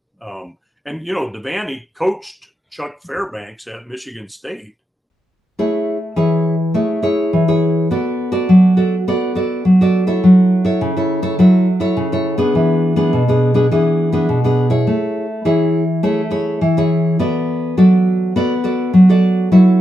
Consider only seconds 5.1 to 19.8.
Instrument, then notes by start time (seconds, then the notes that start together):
nylon-string guitar
5.59 A3 E4 G#4 C#5
6.16 E3 E4 G#4 C#5
6.74 A3 E4 G#4 C#5
7.03 E4 G#4 C#5
7.33 E3
7.48 E4 G#4 C#5
7.91 B3 F#4 A4 D5
8.32 F#4 A4 D5
8.49 F#3
8.77 F#4 A4 D5
9.08 B3 F#4 A4 D5
9.35 F#4 A4 D5
9.65 F#3
9.81 F#4 A4 D5
10.07 E4 A4 C#5
10.24 F#3
10.65 E4 A4 C#5
10.81 C#3
10.97 E4 A4 C#5
11.22 E4 A4 C#5
11.39 F#3 E4 A4 C#5
11.80 E4 A4 C#5
11.97 C#3
12.12 E4 A4 C#5
12.38 B3 D4 G#4
12.55 E3
12.96 B3 D4 G#4
13.13 B2
13.28 B3 D4 G#4
13.54 B3 D4 G#4
13.71 E3 B3 D4 G#4
14.12 B3 D4 G#4
14.29 B2
14.44 B3 D4 G#4
14.70 E4 G#4 C#5
14.87 A3
15.45 E3 E4 G#4 C#5
16.03 A3 E4 G#4 C#5
16.31 E4 G#4 C#5
16.61 E3
16.77 E4 G#4 C#5
17.19 B3 F#4 A4 D5
17.77 F#3 F#4 A4 D5
18.36 B3 F#4 A4 D5
18.64 F#4 A4 D5
18.94 F#3
19.09 F#4 A4 D5
19.52 F#3 E4 A4 C#5